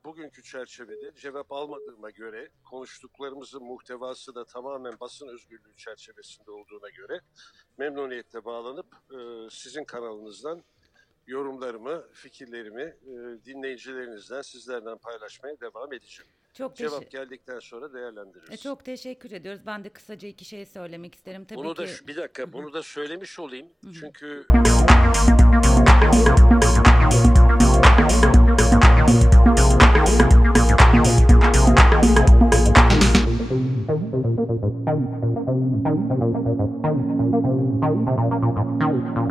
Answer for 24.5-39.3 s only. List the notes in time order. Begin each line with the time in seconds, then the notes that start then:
Already playing: A#3 F4 D#5
24.54 A#3, high conga
24.65 A#1 A#2, cross-stick, open hi-hat
24.79 F3, closed hi-hat
24.90 F2, kick, clap, closed hi-hat, high conga
25.03 A#3
25.14 G#1 A#3, open hi-hat
25.28 A#3, kick, closed hi-hat, high conga
25.39 A#2 C#5, kick, closed hi-hat, high conga
25.53 A#3
25.63 A#1 C3, open hi-hat
25.77 closed hi-hat, high conga
25.88 G#2, kick, clap, closed hi-hat
26.02 D#3, cross-stick
26.13 A#1 A#3, open hi-hat, high conga
26.26 C3, cross-stick, closed hi-hat
26.37 A#2, kick, closed hi-hat
26.51 A#3, high conga
26.62 A#1 A#2, cross-stick, open hi-hat
26.75 G#2, closed hi-hat
26.86 A#2, kick, clap, closed hi-hat, high conga
27.00 D#3
27.11 A#2, open hi-hat
27.25 kick, closed hi-hat, high conga
27.36 A#2, kick, closed hi-hat
27.49 A#3
27.60 A#1 C3, open hi-hat, high conga
27.74 closed hi-hat
27.85 G#2, kick, clap, closed hi-hat
27.98 D#3, cross-stick, high conga
28.09 A#1 A#3, open hi-hat
28.23 C3, cross-stick, closed hi-hat
28.34 A#2, kick, closed hi-hat, high conga
28.47 A#3
28.58 A#1 A#2, cross-stick, open hi-hat
28.72 G#2, closed hi-hat, high conga
28.83 A#2, kick, clap, closed hi-hat
28.97 D#3
29.08 A#2, open hi-hat, high conga
29.21 kick, closed hi-hat
29.32 A#2 G#4, kick, closed hi-hat
29.46 A#3, high conga
29.57 A#1 C3, open hi-hat
29.71 closed hi-hat
29.81 G#2, kick, clap, closed hi-hat, high conga
29.95 D#3, cross-stick
30.06 A#1 A#3, open hi-hat
30.20 C3, cross-stick, closed hi-hat, high conga
30.31 A#2, kick, closed hi-hat
30.44 A#3
30.55 A#1 A#2, cross-stick, open hi-hat, high conga
30.69 G#2, closed hi-hat
30.80 A#2, kick, clap, closed hi-hat
30.93 D#3, high conga
31.04 A#2, open hi-hat
31.18 kick, closed hi-hat
31.29 A#2, kick, closed hi-hat, high conga
31.43 A#3, clap
31.54 A#1 C3, open hi-hat
31.67 closed hi-hat, high conga
31.78 G#2, kick, clap, closed hi-hat
31.92 D#3, cross-stick
32.03 A#1 A#3, open hi-hat, high conga
32.16 C3, cross-stick, closed hi-hat
32.27 A#2, kick, closed hi-hat
32.41 A#3, high conga
32.52 A#1 A#2, cross-stick, open hi-hat
32.66 G#2, closed hi-hat
32.77 A#2, kick, clap, closed hi-hat, high conga
32.90 D#3, snare
33.01 A#1 A#2, snare, open hi-hat
33.15 kick, snare, closed hi-hat, high conga
33.26 A#2 F3 C#4
33.39 A#3
33.50 C3
33.75 G#2
33.89 D#3
33.99 A#3
34.13 C3
34.24 A#2
34.38 A#3
34.49 A#2
34.62 G#2
34.87 D#3
34.98 A#2
35.22 A#2
35.36 A#3
35.47 C3
35.72 G#2
35.85 D#3
35.96 A#3
36.10 C3
36.21 A#2
36.34 A#3
36.45 A#2
36.59 G#2
36.84 D#3
36.95 A#2
37.19 A#2
37.33 A#3
37.44 C3
37.68 G#2
37.82 D#3
37.93 A#3
38.07 C3
38.18 A#2
38.31 A#3
38.42 A#2
38.56 G#2
38.80 D#3
38.91 A#2
39.16 A#2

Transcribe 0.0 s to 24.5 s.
bugünkü çerçevede cevap almadığıma göre konuştuklarımızın muhtevası da tamamen basın özgürlüğü çerçevesinde olduğuna göre memnuniyetle bağlanıp e, sizin kanalınızdan yorumlarımı, fikirlerimi e, dinleyicilerinizden, sizlerden paylaşmaya devam edeceğim. Çok Cevap geldikten sonra değerlendiririz. E, çok teşekkür ediyoruz. Ben de kısaca iki şey söylemek isterim. Tabii Bunu da ki şu- bir dakika bunu da söylemiş olayım. Çünkü